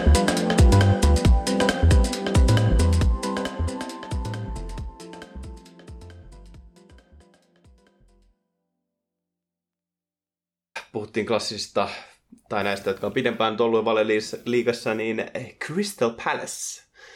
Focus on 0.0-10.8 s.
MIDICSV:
0, 0, Header, 1, 6, 480
1, 0, Start_track
1, 0, Tempo, 441176
1, 1358, Time_signature, 4, 2, 24, 8
1, 11701, End_track
2, 0, Start_track
2, 0, Title_t, "Ambient pad"
2, 0, Program_c, 0, 92
2, 0, Note_on_c, 0, 53, 98
2, 0, Note_on_c, 0, 71, 83
2, 0, Note_on_c, 0, 74, 72
2, 0, Note_on_c, 0, 79, 96
2, 1358, Note_off_c, 0, 53, 0
2, 1359, Note_on_c, 0, 67, 81
2, 1360, Note_off_c, 0, 71, 0
2, 1643, Note_on_c, 0, 84, 91
2, 2188, Note_on_c, 0, 81, 79
2, 2754, Note_off_c, 0, 74, 0
2, 2800, Note_off_c, 0, 79, 0
2, 4957, Note_on_c, 0, 53, 92
2, 5509, Note_on_c, 0, 76, 79
2, 5737, Note_off_c, 0, 67, 0
2, 6880, Note_off_c, 0, 84, 0
2, 7038, Note_on_c, 0, 79, 90
2, 7100, Note_on_c, 0, 71, 77
2, 7223, Note_on_c, 0, 74, 85
2, 7511, Note_off_c, 0, 81, 0
2, 7765, Note_off_c, 0, 76, 0
2, 9037, Note_off_c, 0, 53, 0
2, 9039, Note_off_c, 0, 79, 0
2, 9040, Note_off_c, 0, 71, 0
2, 9040, Note_off_c, 0, 74, 0
2, 11701, End_track
3, 0, Start_track
3, 0, Title_t, "FM electric piano"
3, 0, Program_c, 1, 5
3, 158, Note_on_c, 1, 55, 78
3, 158, Note_on_c, 1, 65, 68
3, 159, Note_on_c, 1, 71, 87
3, 268, Note_off_c, 1, 55, 0
3, 268, Note_off_c, 1, 65, 0
3, 269, Note_off_c, 1, 71, 0
3, 640, Note_on_c, 1, 55, 74
3, 640, Note_on_c, 1, 65, 68
3, 640, Note_on_c, 1, 71, 82
3, 763, Note_off_c, 1, 55, 0
3, 763, Note_off_c, 1, 65, 0
3, 763, Note_off_c, 1, 71, 0
3, 786, Note_on_c, 1, 71, 95
3, 787, Note_on_c, 1, 55, 83
3, 787, Note_on_c, 1, 65, 77
3, 865, Note_off_c, 1, 55, 0
3, 865, Note_off_c, 1, 65, 0
3, 865, Note_off_c, 1, 71, 0
3, 881, Note_on_c, 1, 55, 74
3, 1045, Note_off_c, 1, 55, 0
3, 1120, Note_on_c, 1, 55, 75
3, 1120, Note_on_c, 1, 71, 91
3, 1121, Note_on_c, 1, 65, 71
3, 1229, Note_off_c, 1, 55, 0
3, 1229, Note_off_c, 1, 65, 0
3, 1229, Note_off_c, 1, 71, 0
3, 1598, Note_on_c, 1, 60, 69
3, 1598, Note_on_c, 1, 71, 78
3, 1599, Note_on_c, 1, 55, 75
3, 1722, Note_off_c, 1, 55, 0
3, 1722, Note_off_c, 1, 60, 0
3, 1722, Note_off_c, 1, 71, 0
3, 1745, Note_on_c, 1, 55, 85
3, 1745, Note_on_c, 1, 60, 82
3, 1746, Note_on_c, 1, 71, 94
3, 1815, Note_off_c, 1, 60, 0
3, 1816, Note_off_c, 1, 55, 0
3, 1816, Note_off_c, 1, 71, 0
3, 2079, Note_on_c, 1, 55, 77
3, 2079, Note_on_c, 1, 60, 73
3, 2080, Note_on_c, 1, 71, 87
3, 2189, Note_off_c, 1, 55, 0
3, 2189, Note_off_c, 1, 60, 0
3, 2189, Note_off_c, 1, 71, 0
3, 2559, Note_on_c, 1, 55, 73
3, 2559, Note_on_c, 1, 60, 69
3, 2559, Note_on_c, 1, 71, 81
3, 2682, Note_off_c, 1, 55, 0
3, 2682, Note_off_c, 1, 60, 0
3, 2682, Note_off_c, 1, 71, 0
3, 2705, Note_on_c, 1, 55, 80
3, 2705, Note_on_c, 1, 60, 79
3, 2705, Note_on_c, 1, 71, 92
3, 2784, Note_off_c, 1, 55, 0
3, 2784, Note_off_c, 1, 60, 0
3, 2784, Note_off_c, 1, 71, 0
3, 2798, Note_on_c, 1, 55, 71
3, 2963, Note_off_c, 1, 55, 0
3, 3037, Note_on_c, 1, 55, 77
3, 3037, Note_on_c, 1, 60, 74
3, 3038, Note_on_c, 1, 71, 90
3, 3148, Note_off_c, 1, 55, 0
3, 3148, Note_off_c, 1, 60, 0
3, 3148, Note_off_c, 1, 71, 0
3, 3517, Note_on_c, 1, 55, 74
3, 3517, Note_on_c, 1, 71, 88
3, 3518, Note_on_c, 1, 60, 73
3, 3641, Note_off_c, 1, 71, 0
3, 3642, Note_off_c, 1, 55, 0
3, 3642, Note_off_c, 1, 60, 0
3, 3663, Note_on_c, 1, 55, 81
3, 3663, Note_on_c, 1, 60, 80
3, 3663, Note_on_c, 1, 71, 94
3, 3734, Note_off_c, 1, 55, 0
3, 3734, Note_off_c, 1, 60, 0
3, 3734, Note_off_c, 1, 71, 0
3, 3996, Note_on_c, 1, 71, 81
3, 3997, Note_on_c, 1, 55, 76
3, 3997, Note_on_c, 1, 60, 73
3, 4107, Note_off_c, 1, 55, 0
3, 4107, Note_off_c, 1, 71, 0
3, 4108, Note_off_c, 1, 60, 0
3, 4475, Note_on_c, 1, 60, 66
3, 4475, Note_on_c, 1, 71, 79
3, 4476, Note_on_c, 1, 55, 74
3, 4601, Note_off_c, 1, 55, 0
3, 4601, Note_off_c, 1, 60, 0
3, 4601, Note_off_c, 1, 71, 0
3, 4622, Note_on_c, 1, 55, 79
3, 4622, Note_on_c, 1, 60, 77
3, 4623, Note_on_c, 1, 71, 89
3, 4703, Note_off_c, 1, 55, 0
3, 4703, Note_off_c, 1, 60, 0
3, 4703, Note_off_c, 1, 71, 0
3, 4716, Note_on_c, 1, 55, 72
3, 4716, Note_on_c, 1, 60, 67
3, 4716, Note_on_c, 1, 71, 79
3, 4883, Note_off_c, 1, 55, 0
3, 4883, Note_off_c, 1, 60, 0
3, 4883, Note_off_c, 1, 71, 0
3, 4954, Note_on_c, 1, 53, 76
3, 4954, Note_on_c, 1, 64, 73
3, 4955, Note_on_c, 1, 69, 88
3, 5066, Note_off_c, 1, 53, 0
3, 5066, Note_off_c, 1, 64, 0
3, 5066, Note_off_c, 1, 69, 0
3, 5435, Note_on_c, 1, 53, 77
3, 5435, Note_on_c, 1, 64, 70
3, 5436, Note_on_c, 1, 69, 82
3, 5561, Note_off_c, 1, 53, 0
3, 5561, Note_off_c, 1, 64, 0
3, 5561, Note_off_c, 1, 69, 0
3, 5582, Note_on_c, 1, 53, 86
3, 5582, Note_on_c, 1, 64, 75
3, 5582, Note_on_c, 1, 69, 93
3, 5654, Note_off_c, 1, 53, 0
3, 5654, Note_off_c, 1, 64, 0
3, 5654, Note_off_c, 1, 69, 0
3, 5916, Note_on_c, 1, 53, 75
3, 5916, Note_on_c, 1, 69, 79
3, 5917, Note_on_c, 1, 64, 68
3, 6027, Note_off_c, 1, 53, 0
3, 6027, Note_off_c, 1, 69, 0
3, 6028, Note_off_c, 1, 64, 0
3, 6396, Note_on_c, 1, 53, 74
3, 6396, Note_on_c, 1, 64, 66
3, 6396, Note_on_c, 1, 69, 82
3, 6521, Note_off_c, 1, 53, 0
3, 6521, Note_off_c, 1, 64, 0
3, 6521, Note_off_c, 1, 69, 0
3, 6542, Note_on_c, 1, 53, 86
3, 6543, Note_on_c, 1, 64, 74
3, 6543, Note_on_c, 1, 69, 95
3, 6623, Note_off_c, 1, 53, 0
3, 6623, Note_off_c, 1, 64, 0
3, 6623, Note_off_c, 1, 69, 0
3, 6636, Note_on_c, 1, 53, 73
3, 6636, Note_on_c, 1, 64, 65
3, 6802, Note_off_c, 1, 53, 0
3, 6803, Note_off_c, 1, 64, 0
3, 6876, Note_on_c, 1, 55, 78
3, 6876, Note_on_c, 1, 65, 74
3, 6876, Note_on_c, 1, 71, 85
3, 6987, Note_off_c, 1, 55, 0
3, 6987, Note_off_c, 1, 65, 0
3, 6987, Note_off_c, 1, 71, 0
3, 7356, Note_on_c, 1, 55, 78
3, 7356, Note_on_c, 1, 65, 69
3, 7356, Note_on_c, 1, 71, 80
3, 7481, Note_off_c, 1, 55, 0
3, 7481, Note_off_c, 1, 65, 0
3, 7481, Note_off_c, 1, 71, 0
3, 7502, Note_on_c, 1, 55, 80
3, 7502, Note_on_c, 1, 65, 78
3, 7502, Note_on_c, 1, 71, 94
3, 7574, Note_off_c, 1, 55, 0
3, 7574, Note_off_c, 1, 65, 0
3, 7574, Note_off_c, 1, 71, 0
3, 7837, Note_on_c, 1, 55, 73
3, 7837, Note_on_c, 1, 65, 68
3, 7837, Note_on_c, 1, 71, 79
3, 7948, Note_off_c, 1, 55, 0
3, 7948, Note_off_c, 1, 65, 0
3, 7948, Note_off_c, 1, 71, 0
3, 8317, Note_on_c, 1, 55, 70
3, 8317, Note_on_c, 1, 65, 66
3, 8318, Note_on_c, 1, 71, 80
3, 8441, Note_off_c, 1, 65, 0
3, 8442, Note_off_c, 1, 55, 0
3, 8442, Note_off_c, 1, 71, 0
3, 8463, Note_on_c, 1, 55, 82
3, 8463, Note_on_c, 1, 65, 72
3, 8463, Note_on_c, 1, 71, 86
3, 8543, Note_off_c, 1, 55, 0
3, 8543, Note_off_c, 1, 65, 0
3, 8543, Note_off_c, 1, 71, 0
3, 8558, Note_on_c, 1, 55, 67
3, 8558, Note_on_c, 1, 65, 62
3, 8724, Note_off_c, 1, 55, 0
3, 8724, Note_off_c, 1, 65, 0
3, 8797, Note_on_c, 1, 55, 73
3, 8797, Note_on_c, 1, 65, 68
3, 8797, Note_on_c, 1, 71, 82
3, 8908, Note_off_c, 1, 55, 0
3, 8908, Note_off_c, 1, 65, 0
3, 8908, Note_off_c, 1, 71, 0
3, 11701, End_track
4, 0, Start_track
4, 0, Title_t, "String machine"
4, 0, Program_c, 2, 50
4, 0, Note_on_c, 2, 57, 82
4, 0, Note_on_c, 2, 59, 74
4, 0, Note_on_c, 2, 62, 78
4, 0, Note_on_c, 2, 65, 89
4, 1336, Note_off_c, 2, 57, 0
4, 1336, Note_off_c, 2, 62, 0
4, 1336, Note_off_c, 2, 65, 0
4, 1359, Note_on_c, 2, 60, 74
4, 1360, Note_on_c, 2, 55, 86
4, 1360, Note_on_c, 2, 64, 90
4, 4915, Note_off_c, 2, 59, 0
4, 4960, Note_on_c, 2, 57, 71
4, 6835, Note_off_c, 2, 55, 0
4, 6835, Note_off_c, 2, 60, 0
4, 6835, Note_off_c, 2, 64, 0
4, 6876, Note_on_c, 2, 59, 74
4, 6877, Note_on_c, 2, 65, 89
4, 6878, Note_on_c, 2, 62, 71
4, 8998, Note_off_c, 2, 57, 0
4, 9016, Note_off_c, 2, 59, 0
4, 9016, Note_off_c, 2, 62, 0
4, 9016, Note_off_c, 2, 65, 0
4, 11701, End_track
5, 0, Start_track
5, 0, Title_t, "FM bass"
5, 0, Program_c, 3, 39
5, 66, Note_on_c, 3, 38, 89
5, 149, Note_off_c, 3, 38, 0
5, 785, Note_on_c, 3, 43, 95
5, 995, Note_off_c, 3, 43, 0
5, 1118, Note_on_c, 3, 38, 97
5, 1249, Note_off_c, 3, 38, 0
5, 1358, Note_on_c, 3, 33, 100
5, 1489, Note_off_c, 3, 33, 0
5, 1985, Note_on_c, 3, 40, 86
5, 2069, Note_off_c, 3, 40, 0
5, 2705, Note_on_c, 3, 45, 92
5, 2915, Note_off_c, 3, 45, 0
5, 2945, Note_on_c, 3, 33, 79
5, 3029, Note_off_c, 3, 33, 0
5, 3039, Note_on_c, 3, 40, 103
5, 3259, Note_off_c, 3, 40, 0
5, 3277, Note_on_c, 3, 33, 98
5, 3408, Note_off_c, 3, 33, 0
5, 3905, Note_on_c, 3, 40, 87
5, 3989, Note_off_c, 3, 40, 0
5, 4625, Note_on_c, 3, 45, 90
5, 4835, Note_off_c, 3, 45, 0
5, 4865, Note_on_c, 3, 33, 79
5, 4949, Note_off_c, 3, 33, 0
5, 4958, Note_on_c, 3, 29, 101
5, 5179, Note_off_c, 3, 29, 0
5, 5197, Note_on_c, 3, 29, 99
5, 5328, Note_off_c, 3, 29, 0
5, 5821, Note_on_c, 3, 36, 88
5, 5907, Note_off_c, 3, 36, 0
5, 6542, Note_on_c, 3, 41, 98
5, 6754, Note_off_c, 3, 41, 0
5, 6782, Note_on_c, 3, 29, 82
5, 6867, Note_off_c, 3, 29, 0
5, 6876, Note_on_c, 3, 31, 100
5, 7098, Note_off_c, 3, 31, 0
5, 7118, Note_on_c, 3, 31, 100
5, 7249, Note_off_c, 3, 31, 0
5, 7743, Note_on_c, 3, 38, 84
5, 7828, Note_off_c, 3, 38, 0
5, 8704, Note_on_c, 3, 29, 89
5, 9022, Note_off_c, 3, 29, 0
5, 11701, End_track
6, 0, Start_track
6, 0, Title_t, "Drums"
6, 161, Note_on_c, 9, 42, 101
6, 164, Note_on_c, 9, 70, 78
6, 269, Note_off_c, 9, 42, 0
6, 273, Note_off_c, 9, 70, 0
6, 306, Note_on_c, 9, 70, 54
6, 307, Note_on_c, 9, 37, 62
6, 307, Note_on_c, 9, 42, 33
6, 400, Note_off_c, 9, 42, 0
6, 400, Note_on_c, 9, 42, 66
6, 401, Note_off_c, 9, 70, 0
6, 401, Note_on_c, 9, 70, 36
6, 416, Note_off_c, 9, 37, 0
6, 509, Note_off_c, 9, 42, 0
6, 510, Note_off_c, 9, 70, 0
6, 546, Note_on_c, 9, 37, 31
6, 632, Note_on_c, 9, 70, 95
6, 637, Note_on_c, 9, 36, 105
6, 639, Note_on_c, 9, 42, 90
6, 655, Note_off_c, 9, 37, 0
6, 741, Note_off_c, 9, 70, 0
6, 746, Note_off_c, 9, 36, 0
6, 748, Note_off_c, 9, 42, 0
6, 785, Note_on_c, 9, 42, 60
6, 786, Note_on_c, 9, 70, 48
6, 877, Note_off_c, 9, 70, 0
6, 877, Note_on_c, 9, 70, 39
6, 879, Note_off_c, 9, 42, 0
6, 879, Note_on_c, 9, 37, 108
6, 879, Note_on_c, 9, 42, 57
6, 986, Note_off_c, 9, 70, 0
6, 988, Note_off_c, 9, 37, 0
6, 988, Note_off_c, 9, 42, 0
6, 1115, Note_on_c, 9, 70, 89
6, 1118, Note_on_c, 9, 42, 93
6, 1224, Note_off_c, 9, 70, 0
6, 1227, Note_off_c, 9, 42, 0
6, 1264, Note_on_c, 9, 42, 35
6, 1270, Note_on_c, 9, 70, 51
6, 1357, Note_off_c, 9, 42, 0
6, 1357, Note_on_c, 9, 36, 117
6, 1357, Note_on_c, 9, 42, 58
6, 1367, Note_off_c, 9, 70, 0
6, 1367, Note_on_c, 9, 70, 37
6, 1466, Note_off_c, 9, 36, 0
6, 1466, Note_off_c, 9, 42, 0
6, 1476, Note_off_c, 9, 70, 0
6, 1597, Note_on_c, 9, 42, 64
6, 1600, Note_on_c, 9, 70, 91
6, 1705, Note_off_c, 9, 42, 0
6, 1709, Note_off_c, 9, 70, 0
6, 1743, Note_on_c, 9, 37, 52
6, 1748, Note_on_c, 9, 70, 46
6, 1836, Note_off_c, 9, 37, 0
6, 1836, Note_off_c, 9, 70, 0
6, 1836, Note_on_c, 9, 37, 115
6, 1836, Note_on_c, 9, 42, 64
6, 1836, Note_on_c, 9, 70, 38
6, 1945, Note_off_c, 9, 37, 0
6, 1945, Note_off_c, 9, 42, 0
6, 1945, Note_off_c, 9, 70, 0
6, 2076, Note_on_c, 9, 37, 28
6, 2077, Note_on_c, 9, 36, 100
6, 2078, Note_on_c, 9, 70, 85
6, 2185, Note_off_c, 9, 37, 0
6, 2186, Note_off_c, 9, 36, 0
6, 2187, Note_off_c, 9, 70, 0
6, 2223, Note_on_c, 9, 42, 36
6, 2229, Note_on_c, 9, 70, 54
6, 2313, Note_off_c, 9, 70, 0
6, 2313, Note_on_c, 9, 70, 35
6, 2318, Note_off_c, 9, 42, 0
6, 2318, Note_on_c, 9, 42, 68
6, 2422, Note_off_c, 9, 70, 0
6, 2427, Note_off_c, 9, 42, 0
6, 2465, Note_on_c, 9, 37, 29
6, 2556, Note_on_c, 9, 70, 98
6, 2558, Note_on_c, 9, 36, 96
6, 2573, Note_off_c, 9, 37, 0
6, 2664, Note_off_c, 9, 70, 0
6, 2666, Note_off_c, 9, 36, 0
6, 2700, Note_on_c, 9, 70, 54
6, 2704, Note_on_c, 9, 42, 64
6, 2798, Note_off_c, 9, 42, 0
6, 2798, Note_on_c, 9, 37, 109
6, 2798, Note_on_c, 9, 42, 60
6, 2801, Note_off_c, 9, 70, 0
6, 2801, Note_on_c, 9, 70, 35
6, 2906, Note_off_c, 9, 37, 0
6, 2906, Note_off_c, 9, 42, 0
6, 2909, Note_off_c, 9, 70, 0
6, 3038, Note_on_c, 9, 70, 86
6, 3147, Note_off_c, 9, 70, 0
6, 3183, Note_on_c, 9, 42, 36
6, 3194, Note_on_c, 9, 70, 51
6, 3277, Note_off_c, 9, 42, 0
6, 3277, Note_on_c, 9, 36, 107
6, 3277, Note_on_c, 9, 42, 60
6, 3283, Note_off_c, 9, 70, 0
6, 3283, Note_on_c, 9, 70, 34
6, 3386, Note_off_c, 9, 36, 0
6, 3386, Note_off_c, 9, 42, 0
6, 3392, Note_off_c, 9, 70, 0
6, 3514, Note_on_c, 9, 70, 85
6, 3518, Note_on_c, 9, 42, 69
6, 3623, Note_off_c, 9, 70, 0
6, 3627, Note_off_c, 9, 42, 0
6, 3663, Note_on_c, 9, 37, 51
6, 3664, Note_on_c, 9, 70, 41
6, 3757, Note_off_c, 9, 37, 0
6, 3757, Note_on_c, 9, 37, 108
6, 3757, Note_on_c, 9, 42, 64
6, 3761, Note_off_c, 9, 70, 0
6, 3761, Note_on_c, 9, 70, 37
6, 3866, Note_off_c, 9, 37, 0
6, 3866, Note_off_c, 9, 42, 0
6, 3870, Note_off_c, 9, 70, 0
6, 4005, Note_on_c, 9, 70, 74
6, 4114, Note_off_c, 9, 70, 0
6, 4143, Note_on_c, 9, 37, 56
6, 4143, Note_on_c, 9, 42, 35
6, 4146, Note_on_c, 9, 70, 47
6, 4237, Note_off_c, 9, 42, 0
6, 4237, Note_on_c, 9, 42, 67
6, 4244, Note_off_c, 9, 70, 0
6, 4244, Note_on_c, 9, 70, 34
6, 4252, Note_off_c, 9, 37, 0
6, 4346, Note_off_c, 9, 42, 0
6, 4353, Note_off_c, 9, 70, 0
6, 4384, Note_on_c, 9, 37, 28
6, 4474, Note_on_c, 9, 70, 78
6, 4477, Note_on_c, 9, 36, 93
6, 4493, Note_off_c, 9, 37, 0
6, 4583, Note_off_c, 9, 70, 0
6, 4585, Note_off_c, 9, 36, 0
6, 4622, Note_on_c, 9, 70, 42
6, 4624, Note_on_c, 9, 42, 67
6, 4718, Note_off_c, 9, 42, 0
6, 4718, Note_on_c, 9, 37, 104
6, 4718, Note_on_c, 9, 42, 64
6, 4721, Note_off_c, 9, 70, 0
6, 4721, Note_on_c, 9, 70, 39
6, 4827, Note_off_c, 9, 37, 0
6, 4827, Note_off_c, 9, 42, 0
6, 4829, Note_off_c, 9, 70, 0
6, 4959, Note_on_c, 9, 70, 83
6, 5068, Note_off_c, 9, 70, 0
6, 5104, Note_on_c, 9, 42, 39
6, 5108, Note_on_c, 9, 70, 46
6, 5195, Note_off_c, 9, 70, 0
6, 5195, Note_on_c, 9, 70, 32
6, 5197, Note_off_c, 9, 42, 0
6, 5197, Note_on_c, 9, 36, 112
6, 5197, Note_on_c, 9, 42, 61
6, 5303, Note_off_c, 9, 70, 0
6, 5306, Note_off_c, 9, 36, 0
6, 5306, Note_off_c, 9, 42, 0
6, 5438, Note_on_c, 9, 42, 66
6, 5446, Note_on_c, 9, 70, 85
6, 5546, Note_off_c, 9, 42, 0
6, 5555, Note_off_c, 9, 70, 0
6, 5583, Note_on_c, 9, 70, 46
6, 5584, Note_on_c, 9, 37, 53
6, 5677, Note_off_c, 9, 37, 0
6, 5677, Note_on_c, 9, 37, 112
6, 5677, Note_on_c, 9, 42, 65
6, 5681, Note_off_c, 9, 70, 0
6, 5681, Note_on_c, 9, 70, 30
6, 5786, Note_off_c, 9, 37, 0
6, 5786, Note_off_c, 9, 42, 0
6, 5790, Note_off_c, 9, 70, 0
6, 5911, Note_on_c, 9, 70, 78
6, 5917, Note_on_c, 9, 36, 91
6, 6020, Note_off_c, 9, 70, 0
6, 6026, Note_off_c, 9, 36, 0
6, 6057, Note_on_c, 9, 70, 47
6, 6064, Note_on_c, 9, 42, 38
6, 6152, Note_off_c, 9, 70, 0
6, 6152, Note_on_c, 9, 70, 34
6, 6157, Note_off_c, 9, 42, 0
6, 6157, Note_on_c, 9, 42, 70
6, 6260, Note_off_c, 9, 70, 0
6, 6266, Note_off_c, 9, 42, 0
6, 6304, Note_on_c, 9, 37, 30
6, 6394, Note_on_c, 9, 70, 73
6, 6397, Note_on_c, 9, 36, 96
6, 6413, Note_off_c, 9, 37, 0
6, 6503, Note_off_c, 9, 70, 0
6, 6506, Note_off_c, 9, 36, 0
6, 6543, Note_on_c, 9, 42, 65
6, 6543, Note_on_c, 9, 70, 46
6, 6637, Note_off_c, 9, 42, 0
6, 6637, Note_on_c, 9, 37, 109
6, 6637, Note_on_c, 9, 42, 61
6, 6643, Note_off_c, 9, 70, 0
6, 6643, Note_on_c, 9, 70, 38
6, 6746, Note_off_c, 9, 37, 0
6, 6746, Note_off_c, 9, 42, 0
6, 6751, Note_off_c, 9, 70, 0
6, 6877, Note_on_c, 9, 70, 80
6, 6986, Note_off_c, 9, 70, 0
6, 7024, Note_on_c, 9, 42, 37
6, 7031, Note_on_c, 9, 70, 43
6, 7117, Note_on_c, 9, 36, 109
6, 7118, Note_off_c, 9, 42, 0
6, 7118, Note_on_c, 9, 42, 57
6, 7121, Note_off_c, 9, 70, 0
6, 7121, Note_on_c, 9, 70, 31
6, 7226, Note_off_c, 9, 36, 0
6, 7227, Note_off_c, 9, 42, 0
6, 7229, Note_off_c, 9, 70, 0
6, 7357, Note_on_c, 9, 42, 62
6, 7366, Note_on_c, 9, 70, 76
6, 7466, Note_off_c, 9, 42, 0
6, 7475, Note_off_c, 9, 70, 0
6, 7501, Note_on_c, 9, 70, 47
6, 7503, Note_on_c, 9, 37, 55
6, 7504, Note_on_c, 9, 36, 53
6, 7594, Note_off_c, 9, 70, 0
6, 7594, Note_on_c, 9, 70, 36
6, 7598, Note_off_c, 9, 37, 0
6, 7598, Note_on_c, 9, 37, 109
6, 7598, Note_on_c, 9, 42, 65
6, 7612, Note_off_c, 9, 36, 0
6, 7703, Note_off_c, 9, 70, 0
6, 7707, Note_off_c, 9, 37, 0
6, 7707, Note_off_c, 9, 42, 0
6, 7838, Note_on_c, 9, 37, 28
6, 7844, Note_on_c, 9, 70, 76
6, 7946, Note_off_c, 9, 37, 0
6, 7953, Note_off_c, 9, 70, 0
6, 7984, Note_on_c, 9, 37, 55
6, 7984, Note_on_c, 9, 42, 36
6, 7987, Note_on_c, 9, 70, 52
6, 8078, Note_off_c, 9, 42, 0
6, 8078, Note_on_c, 9, 42, 66
6, 8080, Note_off_c, 9, 70, 0
6, 8080, Note_on_c, 9, 70, 30
6, 8092, Note_off_c, 9, 37, 0
6, 8186, Note_off_c, 9, 42, 0
6, 8189, Note_off_c, 9, 70, 0
6, 8224, Note_on_c, 9, 37, 31
6, 8317, Note_on_c, 9, 36, 90
6, 8324, Note_on_c, 9, 70, 83
6, 8333, Note_off_c, 9, 37, 0
6, 8426, Note_off_c, 9, 36, 0
6, 8433, Note_off_c, 9, 70, 0
6, 8463, Note_on_c, 9, 42, 62
6, 8472, Note_on_c, 9, 70, 48
6, 8557, Note_off_c, 9, 70, 0
6, 8557, Note_on_c, 9, 70, 33
6, 8558, Note_off_c, 9, 42, 0
6, 8558, Note_on_c, 9, 37, 106
6, 8558, Note_on_c, 9, 42, 62
6, 8666, Note_off_c, 9, 70, 0
6, 8667, Note_off_c, 9, 37, 0
6, 8667, Note_off_c, 9, 42, 0
6, 8795, Note_on_c, 9, 70, 84
6, 8903, Note_off_c, 9, 70, 0
6, 8944, Note_on_c, 9, 42, 37
6, 8945, Note_on_c, 9, 70, 42
6, 9053, Note_off_c, 9, 42, 0
6, 9054, Note_off_c, 9, 70, 0
6, 11701, End_track
0, 0, End_of_file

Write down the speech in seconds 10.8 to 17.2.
puhuttiin klassista tai näistä, jotka on pidempään ollut liigassa, niin Crystal Palace